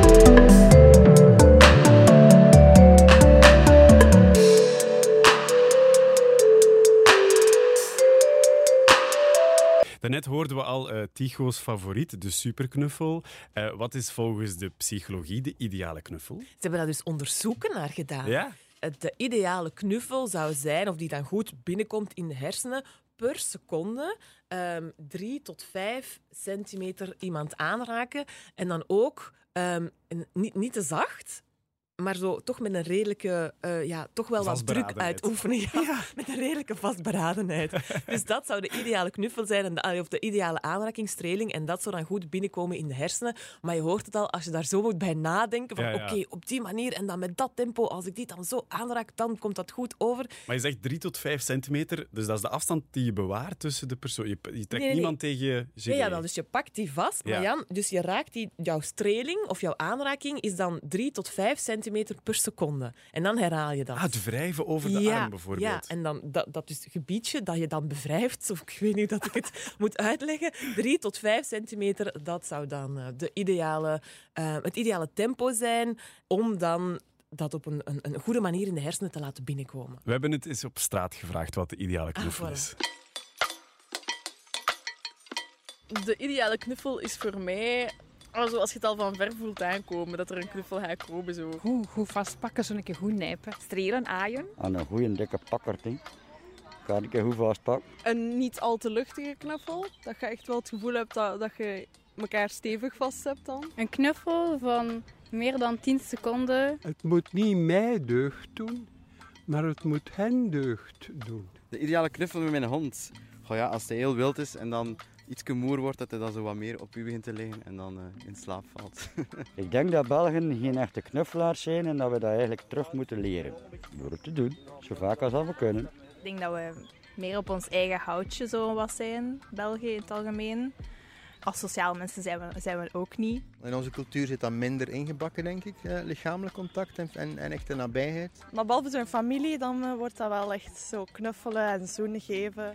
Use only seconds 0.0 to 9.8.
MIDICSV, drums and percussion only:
0, 0, Header, 1, 2, 480
1, 0, Start_track
1, 0, Tempo, 454545
1, 752, Time_signature, 4, 2, 24, 8
1, 10379, End_track
2, 0, Start_track
2, 0, Title_t, "Drums"
2, 33, Note_on_c, 9, 42, 79
2, 93, Note_off_c, 9, 42, 0
2, 93, Note_on_c, 9, 42, 71
2, 153, Note_off_c, 9, 42, 0
2, 153, Note_on_c, 9, 42, 61
2, 213, Note_off_c, 9, 42, 0
2, 213, Note_on_c, 9, 42, 48
2, 270, Note_off_c, 9, 42, 0
2, 270, Note_on_c, 9, 42, 79
2, 376, Note_off_c, 9, 42, 0
2, 393, Note_on_c, 9, 37, 101
2, 499, Note_off_c, 9, 37, 0
2, 517, Note_on_c, 9, 46, 60
2, 622, Note_off_c, 9, 46, 0
2, 753, Note_on_c, 9, 42, 80
2, 859, Note_off_c, 9, 42, 0
2, 991, Note_on_c, 9, 42, 77
2, 1096, Note_off_c, 9, 42, 0
2, 1230, Note_on_c, 9, 42, 93
2, 1336, Note_off_c, 9, 42, 0
2, 1473, Note_on_c, 9, 42, 82
2, 1578, Note_off_c, 9, 42, 0
2, 1708, Note_on_c, 9, 42, 73
2, 1712, Note_on_c, 9, 39, 118
2, 1813, Note_off_c, 9, 42, 0
2, 1817, Note_off_c, 9, 39, 0
2, 1953, Note_on_c, 9, 42, 78
2, 2059, Note_off_c, 9, 42, 0
2, 2189, Note_on_c, 9, 42, 80
2, 2295, Note_off_c, 9, 42, 0
2, 2435, Note_on_c, 9, 42, 86
2, 2540, Note_off_c, 9, 42, 0
2, 2672, Note_on_c, 9, 42, 81
2, 2777, Note_off_c, 9, 42, 0
2, 2909, Note_on_c, 9, 42, 74
2, 3015, Note_off_c, 9, 42, 0
2, 3149, Note_on_c, 9, 42, 90
2, 3255, Note_off_c, 9, 42, 0
2, 3271, Note_on_c, 9, 39, 73
2, 3377, Note_off_c, 9, 39, 0
2, 3391, Note_on_c, 9, 42, 91
2, 3497, Note_off_c, 9, 42, 0
2, 3626, Note_on_c, 9, 42, 75
2, 3630, Note_on_c, 9, 39, 115
2, 3732, Note_off_c, 9, 42, 0
2, 3736, Note_off_c, 9, 39, 0
2, 3872, Note_on_c, 9, 42, 81
2, 3978, Note_off_c, 9, 42, 0
2, 4111, Note_on_c, 9, 42, 49
2, 4217, Note_off_c, 9, 42, 0
2, 4231, Note_on_c, 9, 42, 81
2, 4232, Note_on_c, 9, 37, 102
2, 4337, Note_off_c, 9, 37, 0
2, 4337, Note_off_c, 9, 42, 0
2, 4355, Note_on_c, 9, 42, 78
2, 4460, Note_off_c, 9, 42, 0
2, 4591, Note_on_c, 9, 42, 81
2, 4591, Note_on_c, 9, 49, 99
2, 4696, Note_off_c, 9, 49, 0
2, 4697, Note_off_c, 9, 42, 0
2, 4831, Note_on_c, 9, 42, 72
2, 4936, Note_off_c, 9, 42, 0
2, 5069, Note_on_c, 9, 42, 93
2, 5175, Note_off_c, 9, 42, 0
2, 5313, Note_on_c, 9, 42, 82
2, 5418, Note_off_c, 9, 42, 0
2, 5547, Note_on_c, 9, 42, 73
2, 5551, Note_on_c, 9, 39, 114
2, 5653, Note_off_c, 9, 42, 0
2, 5657, Note_off_c, 9, 39, 0
2, 5793, Note_on_c, 9, 42, 79
2, 5899, Note_off_c, 9, 42, 0
2, 6030, Note_on_c, 9, 42, 77
2, 6135, Note_off_c, 9, 42, 0
2, 6275, Note_on_c, 9, 42, 81
2, 6381, Note_off_c, 9, 42, 0
2, 6513, Note_on_c, 9, 42, 77
2, 6618, Note_off_c, 9, 42, 0
2, 6750, Note_on_c, 9, 42, 73
2, 6855, Note_off_c, 9, 42, 0
2, 6989, Note_on_c, 9, 42, 92
2, 7095, Note_off_c, 9, 42, 0
2, 7232, Note_on_c, 9, 42, 84
2, 7338, Note_off_c, 9, 42, 0
2, 7468, Note_on_c, 9, 42, 70
2, 7472, Note_on_c, 9, 39, 115
2, 7573, Note_off_c, 9, 42, 0
2, 7577, Note_off_c, 9, 39, 0
2, 7712, Note_on_c, 9, 42, 77
2, 7772, Note_off_c, 9, 42, 0
2, 7772, Note_on_c, 9, 42, 69
2, 7832, Note_off_c, 9, 42, 0
2, 7832, Note_on_c, 9, 42, 58
2, 7892, Note_off_c, 9, 42, 0
2, 7892, Note_on_c, 9, 42, 47
2, 7949, Note_off_c, 9, 42, 0
2, 7949, Note_on_c, 9, 42, 75
2, 8055, Note_off_c, 9, 42, 0
2, 8194, Note_on_c, 9, 46, 60
2, 8300, Note_off_c, 9, 46, 0
2, 8432, Note_on_c, 9, 42, 78
2, 8537, Note_off_c, 9, 42, 0
2, 8670, Note_on_c, 9, 42, 74
2, 8775, Note_off_c, 9, 42, 0
2, 8909, Note_on_c, 9, 42, 91
2, 9014, Note_off_c, 9, 42, 0
2, 9152, Note_on_c, 9, 42, 81
2, 9258, Note_off_c, 9, 42, 0
2, 9387, Note_on_c, 9, 42, 72
2, 9391, Note_on_c, 9, 39, 113
2, 9493, Note_off_c, 9, 42, 0
2, 9497, Note_off_c, 9, 39, 0
2, 9633, Note_on_c, 9, 42, 82
2, 9739, Note_off_c, 9, 42, 0
2, 9870, Note_on_c, 9, 42, 77
2, 9975, Note_off_c, 9, 42, 0
2, 10116, Note_on_c, 9, 42, 82
2, 10221, Note_off_c, 9, 42, 0
2, 10379, End_track
0, 0, End_of_file